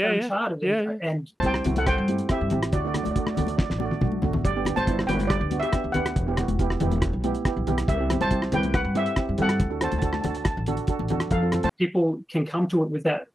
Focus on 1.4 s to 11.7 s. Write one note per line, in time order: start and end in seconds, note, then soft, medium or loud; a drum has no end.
1.40 1.63 C2 medium
1.40 1.57 C4 medium
1.40 1.57 E4 medium
1.40 kick medium
1.40 closed hi-hat medium
1.44 1.57 G4 medium
1.44 1.75 C5 medium
1.44 1.79 G5 loud
1.54 cross-stick medium
1.64 1.96 C2 loud
1.64 1.91 C4 medium
1.64 1.92 E4 medium
1.64 1.92 F#4 medium
1.64 closed hi-hat loud
1.64 low conga medium
1.76 1.82 A4 medium
1.76 1.82 F#5 loud
1.76 closed hi-hat medium
1.76 high conga medium
1.86 2.27 C5 medium
1.86 2.31 G5 loud
1.86 kick loud
1.86 cross-stick medium
1.86 closed hi-hat medium
1.98 2.18 G2 loud
2.08 2.22 C4 medium
2.08 2.22 E4 medium
2.08 2.22 G4 medium
2.08 closed hi-hat loud
2.08 high conga medium
2.18 closed hi-hat medium
2.29 2.44 C4 medium
2.29 2.43 E4 medium
2.29 2.44 G4 medium
2.29 2.71 G4 medium
2.29 2.75 E5 medium
2.29 kick medium
2.29 cross-stick medium
2.29 closed hi-hat medium
2.41 2.51 G2 medium
2.50 2.72 A1 medium
2.50 2.71 C4 medium
2.50 2.72 E4 medium
2.50 2.71 G4 medium
2.50 closed hi-hat medium
2.50 low conga medium
2.63 cross-stick medium
2.63 closed hi-hat medium
2.72 3.03 D2 loud
2.72 2.81 F#4 medium
2.72 2.79 D5 medium
2.72 kick loud
2.72 closed hi-hat medium
2.80 2.91 A3 medium
2.80 2.86 D5 medium
2.85 2.91 D4 medium
2.85 2.91 F#4 medium
2.85 2.95 D5 medium
2.94 3.08 A3 medium
2.94 3.08 D4 medium
2.94 3.08 F#4 medium
2.94 3.03 D5 medium
2.94 cross-stick medium
2.94 closed hi-hat medium
2.94 low conga medium
3.04 3.35 D2 medium
3.04 3.10 D5 medium
3.04 closed hi-hat medium
3.04 high conga medium
3.11 3.17 D5 medium
3.16 3.29 A3 medium
3.16 3.29 D4 medium
3.16 3.30 F#4 medium
3.16 3.25 D5 medium
3.16 kick medium
3.16 closed hi-hat medium
3.26 3.33 D5 soft
3.26 cross-stick medium
3.26 high conga medium
3.34 3.63 A3 medium
3.34 3.63 D4 medium
3.34 3.63 F#4 medium
3.34 3.41 D5 medium
3.34 closed hi-hat medium
3.34 low conga medium
3.38 3.68 D2 loud
3.38 3.48 D5 medium
3.47 3.55 D5 medium
3.47 closed hi-hat medium
3.47 high conga medium
3.56 3.62 D5 soft
3.56 kick loud
3.56 snare medium
3.63 3.69 D5 medium
3.70 3.90 A1 medium
3.70 3.77 D5 medium
3.70 snare medium
3.79 3.94 A3 medium
3.79 3.94 D4 medium
3.79 3.94 F#4 medium
3.79 3.84 D5 medium
3.79 high conga medium
3.85 3.93 D5 medium
3.91 high tom medium
4.01 4.21 B1 medium
4.01 4.15 A3 medium
4.01 4.15 D4 medium
4.01 4.15 F#4 medium
4.01 kick medium
4.01 mid tom loud
4.01 high conga medium
4.12 high conga medium
4.22 4.43 A1 medium
4.22 4.42 A3 medium
4.22 4.43 D4 medium
4.22 4.43 F#4 medium
4.22 floor tom loud
4.22 low conga medium
4.33 floor tom loud
4.33 low conga medium
4.45 4.75 G1 loud
4.45 4.75 G4 medium
4.45 4.75 D5 medium
4.45 kick loud
4.45 closed hi-hat medium
4.56 4.62 B3 medium
4.56 4.62 D4 medium
4.56 4.63 G4 medium
4.65 4.80 B3 medium
4.65 4.80 D4 medium
4.65 4.80 G4 medium
4.65 cross-stick medium
4.65 closed hi-hat loud
4.65 low conga medium
4.76 5.06 G1 medium
4.76 5.07 C5 medium
4.76 5.06 A5 loud
4.76 closed hi-hat medium
4.76 high conga medium
4.87 5.01 B3 medium
4.87 5.01 D4 medium
4.87 5.01 E4 medium
4.87 kick medium
4.87 closed hi-hat medium
4.99 cross-stick medium
5.07 5.39 G1 loud
5.07 5.35 B3 medium
5.07 5.35 D4 medium
5.07 5.35 F#4 medium
5.07 5.29 B4 medium
5.07 5.30 G5 loud
5.07 closed hi-hat loud
5.07 low conga medium
5.19 closed hi-hat medium
5.19 high conga medium
5.27 5.61 G4 medium
5.27 5.63 D5 loud
5.27 kick loud
5.27 cross-stick medium
5.27 closed hi-hat medium
5.41 5.61 D2 loud
5.51 5.65 B3 medium
5.51 5.65 D4 medium
5.51 5.65 F#4 medium
5.51 closed hi-hat loud
5.51 high conga medium
5.60 5.93 G4 medium
5.60 5.94 E5 loud
5.60 closed hi-hat medium
5.73 5.87 B3 medium
5.73 5.87 D4 medium
5.73 5.87 G4 medium
5.73 kick loud
5.73 cross-stick medium
5.73 closed hi-hat medium
5.84 5.94 D2 medium
5.92 6.15 D2 medium
5.92 6.14 B3 medium
5.92 6.14 D4 medium
5.92 6.15 G4 medium
5.92 6.77 B4 medium
5.92 6.76 F#5 medium
5.92 closed hi-hat medium
5.92 low conga medium
6.06 cross-stick loud
6.06 closed hi-hat medium
6.16 6.46 E1 loud
6.16 kick loud
6.16 closed hi-hat medium
6.28 6.34 B3 medium
6.28 6.34 E4 medium
6.28 6.34 G4 medium
6.37 6.51 B3 medium
6.37 6.51 E4 medium
6.37 6.51 F#4 medium
6.37 cross-stick loud
6.37 closed hi-hat medium
6.37 low conga medium
6.48 6.78 E1 medium
6.48 closed hi-hat medium
6.48 high conga medium
6.59 6.73 B3 loud
6.59 6.73 E4 medium
6.59 6.73 G4 loud
6.59 kick medium
6.59 closed hi-hat medium
6.70 cross-stick medium
6.80 7.11 E1 loud
6.80 7.07 B3 medium
6.80 7.07 E4 medium
6.80 7.07 G4 loud
6.80 closed hi-hat medium
6.80 low conga medium
6.91 closed hi-hat medium
6.91 high conga medium
7.02 kick loud
7.02 cross-stick medium
7.02 closed hi-hat medium
7.13 7.33 B1 loud
7.24 7.37 B3 loud
7.24 7.37 E4 medium
7.24 7.37 G4 loud
7.24 closed hi-hat medium
7.24 high conga medium
7.35 closed hi-hat medium
7.45 7.58 B3 medium
7.45 7.59 E4 medium
7.45 7.59 G4 loud
7.45 kick medium
7.45 cross-stick medium
7.45 closed hi-hat medium
7.56 7.66 B1 medium
7.67 7.87 B1 medium
7.67 7.86 B3 medium
7.67 7.86 E4 medium
7.67 7.87 G4 loud
7.67 closed hi-hat medium
7.67 low conga medium
7.78 cross-stick medium
7.78 closed hi-hat medium
7.88 8.18 C2 loud
7.88 8.18 G4 medium
7.88 8.22 E5 medium
7.88 kick loud
7.88 closed hi-hat medium
8.00 8.06 C4 medium
8.00 8.06 E4 medium
8.00 8.06 G4 medium
8.10 8.23 C4 medium
8.10 8.23 E4 medium
8.10 8.23 G4 medium
8.10 cross-stick loud
8.10 closed hi-hat medium
8.10 low conga medium
8.21 8.50 C2 medium
8.21 8.51 C5 medium
8.21 8.54 A5 loud
8.21 closed hi-hat medium
8.21 high conga medium
8.31 8.44 C4 medium
8.31 8.44 E4 medium
8.31 8.44 G4 medium
8.31 kick medium
8.31 closed hi-hat medium
8.42 cross-stick medium
8.52 8.82 C2 loud
8.52 8.78 C4 medium
8.52 8.78 E4 medium
8.52 8.78 G4 medium
8.52 8.73 B4 medium
8.52 8.75 G5 loud
8.52 closed hi-hat loud
8.52 low conga medium
8.63 closed hi-hat medium
8.63 high conga medium
8.74 8.94 B4 medium
8.74 8.94 F#5 loud
8.74 kick loud
8.74 cross-stick medium
8.74 closed hi-hat medium
8.84 9.04 G2 loud
8.95 9.08 C4 medium
8.95 9.08 E4 medium
8.95 9.35 G4 medium
8.95 9.09 G4 medium
8.95 9.40 E5 loud
8.95 closed hi-hat medium
8.95 high conga medium
9.06 closed hi-hat medium
9.16 9.30 C4 medium
9.16 9.30 E4 medium
9.16 9.30 G4 medium
9.16 kick loud
9.16 cross-stick medium
9.16 closed hi-hat medium
9.29 9.38 G2 medium
9.38 9.58 G2 medium
9.38 9.58 C4 medium
9.38 9.58 E4 medium
9.38 9.58 G4 medium
9.38 9.79 A4 medium
9.38 closed hi-hat medium
9.38 low conga medium
9.42 9.84 F#5 loud
9.49 cross-stick medium
9.49 closed hi-hat medium
9.60 9.90 D2 loud
9.60 kick loud
9.60 closed hi-hat medium
9.70 9.77 D4 medium
9.70 9.77 F#4 medium
9.70 9.77 A4 medium
9.81 9.94 D4 medium
9.81 9.94 F#4 medium
9.81 9.94 A4 medium
9.81 9.89 C5 medium
9.81 9.90 A5 medium
9.81 cross-stick loud
9.81 closed hi-hat medium
9.81 low conga medium
9.91 10.22 D2 medium
9.91 9.97 A5 medium
9.91 closed hi-hat medium
9.91 high conga medium
9.98 10.15 D4 medium
9.98 10.04 A5 medium
9.98 kick medium
9.98 closed hi-hat medium
10.03 10.16 F#4 medium
10.03 10.16 A4 medium
10.03 10.12 A5 medium
10.13 10.20 A5 medium
10.13 cross-stick medium
10.13 high conga medium
10.21 10.54 D2 loud
10.21 10.50 D4 medium
10.21 10.50 F#4 medium
10.21 10.50 A4 medium
10.21 10.27 A5 medium
10.21 closed hi-hat medium
10.21 low conga medium
10.30 10.35 A5 medium
10.35 10.42 A5 medium
10.35 closed hi-hat medium
10.44 10.50 A5 medium
10.44 kick loud
10.44 cross-stick medium
10.44 closed hi-hat medium
10.51 10.57 A5 medium
10.57 10.76 A1 loud
10.66 10.80 D4 loud
10.66 10.80 F#4 medium
10.66 10.80 A4 loud
10.66 closed hi-hat medium
10.66 low conga medium
10.77 closed hi-hat medium
10.87 11.01 D4 medium
10.87 11.02 F#4 medium
10.87 11.02 A4 loud
10.87 kick loud
10.87 closed hi-hat medium
10.99 11.09 A1 medium
10.99 high conga medium
11.08 11.30 E2 medium
11.08 11.30 D4 medium
11.08 11.30 F#4 medium
11.08 11.30 A4 loud
11.08 closed hi-hat medium
11.08 low conga medium
11.20 cross-stick medium
11.20 closed hi-hat medium
11.31 11.61 F2 loud
11.31 11.62 A4 medium
11.31 11.65 F5 loud
11.31 kick loud
11.31 closed hi-hat medium
11.42 11.48 C4 medium
11.42 11.49 F4 medium
11.42 11.49 A4 medium
11.52 11.66 C4 medium
11.52 11.66 F4 medium
11.52 11.66 A4 medium
11.52 cross-stick medium
11.52 closed hi-hat medium
11.52 low conga medium
11.63 11.69 F2 medium
11.63 11.69 C5 medium
11.63 11.69 A5 loud
11.63 closed hi-hat medium
11.63 high conga medium